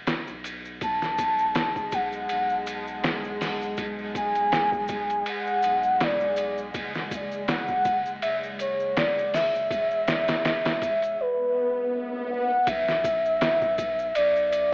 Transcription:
0.07 sub bass E1, snare, ride, maracas
0.27 sub bass B1, maracas
0.44 ride, maracas
0.65 maracas
0.81 sub bass B1, synth drone G#3, soft synth lead A5, kick, ride, maracas
1.02 snare, maracas
1.18 kick, ride, maracas
1.39 maracas
1.55 snare, ride, maracas
1.76 kick, maracas
1.92 soft synth lead F#5, kick, ride, maracas
2.12 maracas
2.29 sub bass B1, ride, maracas
2.49 maracas
2.67 ride, maracas
2.87 maracas
3.03 snare, ride, maracas
3.24 maracas
3.41 snare, open hi-hat, maracas
3.62 maracas
3.77 sub bass B1, kick, ride, maracas
3.99 maracas
4.15 soft synth lead G#5, kick, ride, maracas
4.35 ride, maracas
4.52 snare, ride, maracas
4.72 kick, maracas
4.88 kick, ride, maracas
5.10 ride, maracas
5.26 soft synth lead F#5, ride, maracas
5.47 maracas
5.62 sub bass B1, ride, maracas
5.83 maracas
6.00 soft synth lead D5, snare, ride, maracas
6.20 maracas
6.36 ride, maracas
6.58 maracas
6.74 sub bass F#1, kick, ride, maracas
6.95 snare, maracas
7.11 kick, ride, maracas
7.32 maracas
7.48 soft synth lead F#5, snare, ride, maracas
7.68 kick, maracas
7.85 kick, ride, maracas
8.06 maracas
8.22 sub bass F#1, soft synth lead E5, ride, maracas
8.44 maracas
8.59 soft synth lead C#5, ride, maracas
8.80 maracas
8.96 soft synth lead D5, snare, ride, maracas
9.18 maracas
9.33 soft synth lead E5, snare, open hi-hat, maracas
9.55 maracas
9.70 sub bass E1, kick, ride, maracas
9.91 maracas
10.08 snare, ride, maracas
10.28 snare, ride, maracas
10.45 snare, ride, maracas
10.65 snare, ride, maracas
10.81 soft synth lead E5, kick, ride, maracas
11.02 ride, maracas
11.18 soft synth lead B4, swell
12.31 soft synth lead F#5
12.67 sub bass B1, soft synth lead E5, kick, ride, maracas
12.88 snare, maracas
13.04 kick, ride, maracas
13.25 maracas
13.41 snare, ride, maracas
13.61 kick, maracas
13.78 kick, ride, maracas
13.99 maracas
14.15 sub bass B1, soft synth lead D5, ride, maracas
14.36 maracas
14.51 soft synth lead D5, ride, maracas

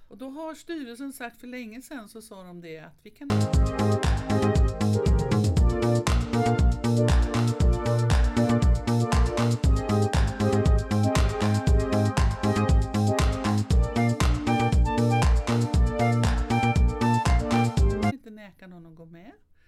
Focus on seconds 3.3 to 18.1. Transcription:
Already playing: analog synth pad D#3 G#3 C4
3.30 fm bass G#2
3.41 closed hi-hat, shaker
3.53 fm bass G#1, analog polysynth C4 G4 G#4 D#5, kick, shaker
3.66 closed hi-hat, shaker
3.79 fm bass G#2, open hi-hat, shaker
3.92 closed hi-hat, shaker
4.04 fm bass G#1, kick, clap, shaker
4.17 closed hi-hat, shaker
4.30 fm bass G#2, analog polysynth C4 G4 G#4 D#5, open hi-hat, shaker
4.42 fm bass G#2, closed hi-hat, shaker
4.55 fm bass G#1, kick, shaker
4.68 closed hi-hat, shaker
4.81 fm bass G#2, open hi-hat, shaker
4.93 analog polysynth C4 G4 G#4 A#4, closed hi-hat, shaker
5.06 fm bass G#1, kick, high tom, shaker
5.19 closed hi-hat, mid tom, shaker
5.31 fm bass G#2, mid tom, open hi-hat, shaker
5.44 closed hi-hat, floor tom, shaker
5.57 fm bass A#1, analog polysynth A#3 F4 A4 D5, analog synth pad A#3 D4 A4, kick, shaker
5.70 closed hi-hat, shaker
5.82 fm bass A#2, open hi-hat, shaker
5.95 closed hi-hat, shaker
6.08 fm bass A#1, kick, clap, shaker
6.21 closed hi-hat, shaker
6.33 fm bass A#2, analog polysynth A#3 F4 A4 F5, open hi-hat, shaker
6.46 fm bass A#2, closed hi-hat, shaker
6.59 fm bass A#1, kick, shaker
6.72 closed hi-hat, shaker
6.84 fm bass A#2, open hi-hat, shaker
6.97 analog polysynth A#3 F4 A4 D5, closed hi-hat, shaker
7.10 fm bass A#1, kick, clap, shaker
7.22 closed hi-hat, shaker
7.35 fm bass A#2, clap, open hi-hat, shaker
7.48 closed hi-hat, shaker
7.60 fm bass A#1, analog polysynth A#3 F4 A4 D5, kick, shaker
7.73 closed hi-hat, shaker
7.86 fm bass A#2, open hi-hat, shaker
7.99 closed hi-hat, shaker
8.11 fm bass A#1, kick, clap, shaker
8.24 closed hi-hat, shaker
8.36 fm bass A#2, analog polysynth A#3 F4 A4 D5, open hi-hat, shaker
8.49 fm bass A#2, closed hi-hat, shaker
8.62 fm bass A#1, kick, shaker
8.75 closed hi-hat, shaker
8.87 fm bass A#2, open hi-hat, shaker
9.00 analog polysynth A#3 F4 A4 D5, closed hi-hat, shaker
9.13 fm bass A#1, kick, clap, shaker
9.26 closed hi-hat, shaker
9.38 fm bass A#2, clap, open hi-hat, shaker
9.51 closed hi-hat, shaker
9.63 fm bass G#1, analog synth pad G#3 C4 G5, analog polysynth C4 G4 G#4 D#5, kick, shaker
9.76 closed hi-hat, shaker
9.89 fm bass G#2, open hi-hat, shaker
10.02 closed hi-hat, shaker
10.14 fm bass G#1, kick, clap, shaker
10.27 closed hi-hat, shaker
10.40 fm bass G#2, analog polysynth C4 G4 G#4 D#5, open hi-hat, shaker
10.53 fm bass G#2, closed hi-hat, shaker
10.66 fm bass G#1, kick, shaker
10.78 closed hi-hat, shaker
10.91 fm bass G#2, open hi-hat, shaker
11.03 analog polysynth C4 G4 G#4 D#5, closed hi-hat, shaker
11.16 fm bass G#1, kick, clap, shaker
11.29 closed hi-hat, shaker
11.42 fm bass G#2, clap, open hi-hat, shaker
11.54 closed hi-hat, shaker
11.67 fm bass G#1, analog polysynth C4 G4 G#4 D#5, kick, shaker
11.80 closed hi-hat, shaker
11.92 fm bass G#2, open hi-hat, shaker
12.05 closed hi-hat, shaker
12.18 fm bass G#1, kick, clap, shaker
12.31 closed hi-hat, shaker
12.43 fm bass G#2, analog polysynth C4 G4 G#4 D#5, open hi-hat, shaker
12.56 fm bass G#2, closed hi-hat, shaker
12.69 fm bass G#1, kick, shaker
12.82 closed hi-hat, shaker
12.94 fm bass G#2, open hi-hat, shaker
13.07 analog polysynth C4 G4 G#4 D#5, closed hi-hat, shaker
13.20 fm bass G#1, kick, clap, shaker
13.33 closed hi-hat, shaker
13.45 fm bass G#2, clap, open hi-hat, shaker
13.58 closed hi-hat, shaker
13.70 fm bass A#1, analog polysynth A#3 A4 D5, analog synth pad A#3 D4 A4, kick, closed hi-hat, shaker
13.83 shaker
13.96 fm bass A#2, flute F5, open hi-hat, shaker
14.09 shaker
14.21 fm bass A#1, kick, clap, closed hi-hat, shaker
14.34 shaker
14.46 fm bass A#2, analog polysynth A#3 A4 D5, flute G5, open hi-hat, shaker
14.59 fm bass A#2, shaker
14.72 fm bass A#1, kick, closed hi-hat, shaker
14.85 analog polysynth A#3 A4 D5, flute A5, shaker
14.98 fm bass A#2, open hi-hat, shaker
15.10 flute G5, shaker
15.23 fm bass A#1, kick, clap, closed hi-hat, shaker
15.36 shaker
15.48 fm bass A#2, clap, open hi-hat, shaker
15.61 shaker
15.74 fm bass A#1, analog polysynth A#3 A4 D5, kick, closed hi-hat, shaker
15.87 shaker
15.99 fm bass A#2, flute F5, open hi-hat, shaker
16.12 shaker
16.25 fm bass A#1, kick, clap, closed hi-hat, shaker
16.38 shaker
16.50 fm bass A#2, flute G5, open hi-hat, shaker
16.63 fm bass A#2, shaker
16.75 fm bass A#1, analog polysynth A#3 A4 D5, kick, closed hi-hat, shaker
16.89 shaker
17.01 fm bass A#2, flute A5, open hi-hat, shaker
17.14 shaker
17.26 fm bass A#1, flute F5, kick, clap, closed hi-hat, shaker
17.39 analog polysynth A#3 A4 D5, shaker
17.52 fm bass A#2, flute G5, clap, open hi-hat, shaker
17.64 shaker
17.77 fm bass G#1, analog polysynth G#3 G4 C5, analog synth pad G#3 C4 G4, kick, closed hi-hat, shaker
17.90 shaker
18.03 fm bass G#2, flute F5, open hi-hat, shaker

